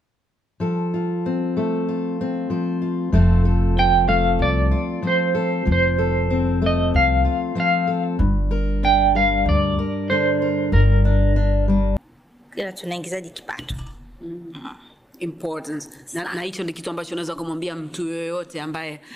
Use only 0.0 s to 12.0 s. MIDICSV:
0, 0, Header, 1, 4, 480
1, 0, Start_track
1, 0, Tempo, 632244
1, 462, Time_signature, 4, 2, 24, 8
1, 9086, End_track
2, 0, Start_track
2, 0, Title_t, "Clean electric guitar"
2, 0, Program_c, 0, 27
2, 2878, Note_on_c, 0, 79, 72
2, 3099, Note_off_c, 0, 79, 0
2, 3102, Note_on_c, 0, 77, 71
2, 3352, Note_off_c, 0, 77, 0
2, 3357, Note_on_c, 0, 74, 75
2, 3802, Note_off_c, 0, 74, 0
2, 3851, Note_on_c, 0, 72, 69
2, 4334, Note_off_c, 0, 72, 0
2, 4344, Note_on_c, 0, 72, 68
2, 5015, Note_off_c, 0, 72, 0
2, 5059, Note_on_c, 0, 75, 65
2, 5280, Note_off_c, 0, 75, 0
2, 5283, Note_on_c, 0, 77, 73
2, 5725, Note_off_c, 0, 77, 0
2, 5769, Note_on_c, 0, 77, 69
2, 6094, Note_off_c, 0, 77, 0
2, 6716, Note_on_c, 0, 79, 78
2, 6954, Note_off_c, 0, 79, 0
2, 6957, Note_on_c, 0, 77, 72
2, 7199, Note_off_c, 0, 77, 0
2, 7203, Note_on_c, 0, 74, 76
2, 7666, Note_on_c, 0, 72, 68
2, 7689, Note_off_c, 0, 74, 0
2, 8145, Note_off_c, 0, 72, 0
2, 8148, Note_on_c, 0, 70, 59
2, 9086, Note_off_c, 0, 70, 0
2, 9086, End_track
3, 0, Start_track
3, 0, Title_t, "Steel-string acoustic guitar"
3, 0, Program_c, 1, 25
3, 455, Note_on_c, 1, 53, 46
3, 463, Note_on_c, 1, 69, 41
3, 712, Note_on_c, 1, 65, 38
3, 956, Note_on_c, 1, 60, 37
3, 1185, Note_off_c, 1, 69, 0
3, 1189, Note_on_c, 1, 57, 42
3, 1195, Note_on_c, 1, 69, 40
3, 1422, Note_off_c, 1, 65, 0
3, 1431, Note_on_c, 1, 65, 42
3, 1667, Note_off_c, 1, 60, 0
3, 1677, Note_on_c, 1, 60, 41
3, 1887, Note_off_c, 1, 53, 0
3, 1897, Note_on_c, 1, 53, 43
3, 1900, Note_off_c, 1, 69, 0
3, 1903, Note_on_c, 1, 72, 41
3, 2129, Note_off_c, 1, 65, 0
3, 2138, Note_on_c, 1, 65, 39
3, 2353, Note_off_c, 1, 53, 0
3, 2354, Note_off_c, 1, 65, 0
3, 2356, Note_off_c, 1, 72, 0
3, 2360, Note_off_c, 1, 57, 0
3, 2371, Note_on_c, 1, 53, 56
3, 2372, Note_off_c, 1, 60, 0
3, 2380, Note_on_c, 1, 57, 47
3, 2382, Note_on_c, 1, 60, 47
3, 2390, Note_on_c, 1, 65, 46
3, 2395, Note_on_c, 1, 69, 47
3, 2617, Note_off_c, 1, 69, 0
3, 2620, Note_on_c, 1, 69, 48
3, 2866, Note_off_c, 1, 60, 0
3, 2869, Note_on_c, 1, 60, 45
3, 3091, Note_off_c, 1, 57, 0
3, 3094, Note_on_c, 1, 57, 46
3, 3100, Note_off_c, 1, 69, 0
3, 3103, Note_on_c, 1, 69, 50
3, 3570, Note_off_c, 1, 65, 0
3, 3579, Note_on_c, 1, 65, 44
3, 3806, Note_off_c, 1, 53, 0
3, 3812, Note_off_c, 1, 60, 0
3, 3815, Note_on_c, 1, 53, 47
3, 3821, Note_on_c, 1, 60, 42
3, 4049, Note_off_c, 1, 69, 0
3, 4059, Note_on_c, 1, 69, 48
3, 4272, Note_off_c, 1, 53, 0
3, 4272, Note_off_c, 1, 57, 0
3, 4274, Note_off_c, 1, 69, 0
3, 4275, Note_off_c, 1, 65, 0
3, 4292, Note_on_c, 1, 53, 55
3, 4543, Note_on_c, 1, 69, 52
3, 4777, Note_off_c, 1, 60, 0
3, 4786, Note_on_c, 1, 60, 42
3, 5018, Note_off_c, 1, 69, 0
3, 5023, Note_on_c, 1, 57, 45
3, 5027, Note_on_c, 1, 69, 52
3, 5502, Note_on_c, 1, 65, 44
3, 5724, Note_off_c, 1, 53, 0
3, 5732, Note_off_c, 1, 60, 0
3, 5733, Note_on_c, 1, 53, 52
3, 5741, Note_on_c, 1, 60, 51
3, 5968, Note_off_c, 1, 69, 0
3, 5977, Note_on_c, 1, 69, 47
3, 6192, Note_off_c, 1, 53, 0
3, 6194, Note_off_c, 1, 69, 0
3, 6196, Note_off_c, 1, 57, 0
3, 6196, Note_off_c, 1, 65, 0
3, 6216, Note_on_c, 1, 43, 58
3, 6224, Note_off_c, 1, 60, 0
3, 6460, Note_on_c, 1, 70, 49
3, 6707, Note_on_c, 1, 62, 50
3, 6946, Note_on_c, 1, 55, 44
3, 6947, Note_off_c, 1, 70, 0
3, 6950, Note_on_c, 1, 70, 47
3, 7427, Note_off_c, 1, 70, 0
3, 7430, Note_on_c, 1, 70, 50
3, 7667, Note_off_c, 1, 62, 0
3, 7671, Note_on_c, 1, 50, 48
3, 7675, Note_on_c, 1, 62, 46
3, 7906, Note_off_c, 1, 70, 0
3, 7909, Note_on_c, 1, 70, 45
3, 8122, Note_off_c, 1, 62, 0
3, 8134, Note_off_c, 1, 43, 0
3, 8143, Note_on_c, 1, 43, 52
3, 8148, Note_off_c, 1, 50, 0
3, 8389, Note_on_c, 1, 62, 45
3, 8616, Note_off_c, 1, 62, 0
3, 8625, Note_on_c, 1, 62, 44
3, 8863, Note_off_c, 1, 55, 0
3, 8865, Note_off_c, 1, 62, 0
3, 8866, Note_on_c, 1, 55, 45
3, 8878, Note_on_c, 1, 62, 45
3, 9086, Note_off_c, 1, 43, 0
3, 9086, Note_off_c, 1, 55, 0
3, 9086, Note_off_c, 1, 62, 0
3, 9086, Note_off_c, 1, 70, 0
3, 9086, End_track
4, 0, Start_track
4, 0, Title_t, "Upright bass"
4, 0, Program_c, 2, 32
4, 2377, Note_on_c, 2, 29, 72
4, 3312, Note_off_c, 2, 29, 0
4, 3334, Note_on_c, 2, 36, 77
4, 3568, Note_off_c, 2, 36, 0
4, 4303, Note_on_c, 2, 29, 77
4, 5235, Note_off_c, 2, 29, 0
4, 5270, Note_on_c, 2, 36, 72
4, 5497, Note_off_c, 2, 36, 0
4, 6218, Note_on_c, 2, 31, 78
4, 7152, Note_off_c, 2, 31, 0
4, 7180, Note_on_c, 2, 38, 77
4, 7411, Note_off_c, 2, 38, 0
4, 8140, Note_on_c, 2, 31, 75
4, 9072, Note_off_c, 2, 31, 0
4, 9086, End_track
0, 0, End_of_file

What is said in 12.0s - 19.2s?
Ila tunaingizaji kipato importance. Na na hicho ni kitu ambacho unaweza kumwambia mtu yoyote ambaye